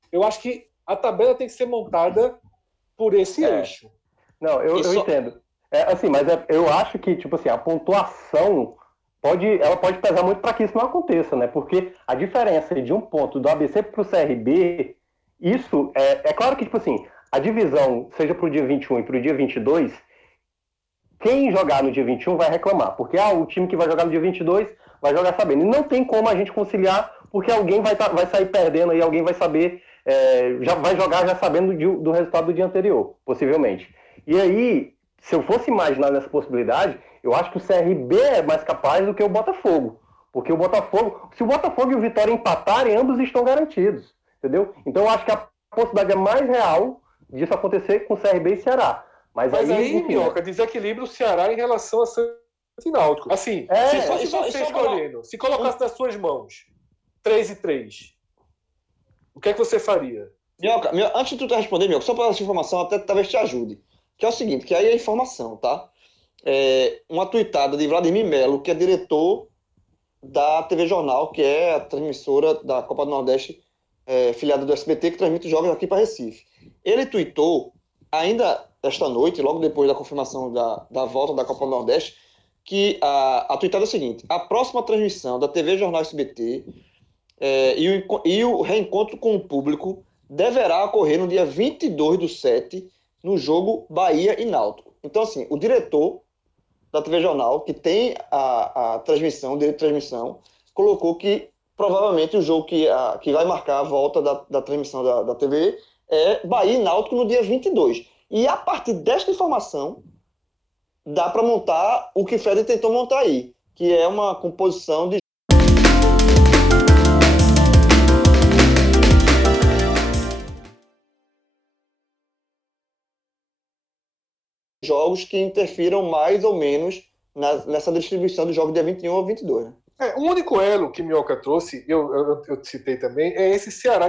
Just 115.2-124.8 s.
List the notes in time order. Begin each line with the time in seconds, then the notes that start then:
115.49 F1 A3 C4 D4 F4 C5, kick, closed hi-hat, ride
115.60 snare
115.68 kick, closed hi-hat, ride
115.77 F1, snare
115.85 F4, snare, closed hi-hat, ride
115.94 snare
116.02 F1 A4, closed hi-hat, ride
116.19 closed hi-hat, ride
116.28 C2, snare, closed hi-hat
116.36 D4, kick, closed hi-hat, ride
116.46 snare, closed hi-hat
116.53 F1 D4, snare, closed hi-hat, ride
116.70 A3 C4 D4 F4 F5, closed hi-hat, ride
116.80 ride
116.86 D2 F3 A3 D4 E4 C5 E5, kick, closed hi-hat, ride
116.97 snare
117.05 F4, closed hi-hat, ride
117.14 D2
117.22 snare, closed hi-hat, ride
117.39 D2 D4, kick, open hi-hat, ride
117.49 ride
117.56 D4, closed hi-hat, ride
117.66 A1, closed hi-hat
117.73 A3 D4 E4 F4 C5, kick, closed hi-hat, ride
117.83 closed hi-hat
117.91 C2 E4, snare, closed hi-hat, ride
118.07 A#3 C4 E4 G4 A#4 C5, closed hi-hat, ride
118.23 C2 A#3 C4 E4 G4 A#4 C5 D5 E5, kick, closed hi-hat, ride
118.34 snare
118.42 E4, kick, closed hi-hat, ride
118.51 C2, snare
118.59 E4, snare, closed hi-hat, ride
118.69 snare
118.76 C2, snare, closed hi-hat, ride
118.93 G4, closed hi-hat, ride
119.03 G1, snare, closed hi-hat, ride
119.11 A#4, kick, closed hi-hat
119.20 closed hi-hat, ride
119.28 C2, snare, closed hi-hat, ride
119.44 A#3 C4 E4 G4 E5, closed hi-hat, ride
119.54 ride
119.61 A#1 A#3 D4 F4 G4 C5 G5, kick, closed hi-hat, ride
119.71 snare
119.79 closed hi-hat, ride
119.88 A#1
119.96 F4, snare, closed hi-hat, ride
120.14 A#1 G4, kick, open hi-hat, ride
120.23 ride
120.31 closed hi-hat, ride
120.40 F1, closed hi-hat
120.48 D4, kick, closed hi-hat, ride
120.56 A#3 D4 F4 G4 D5, closed hi-hat
120.65 A#2 D4, snare, closed hi-hat, ride
120.82 closed hi-hat, ride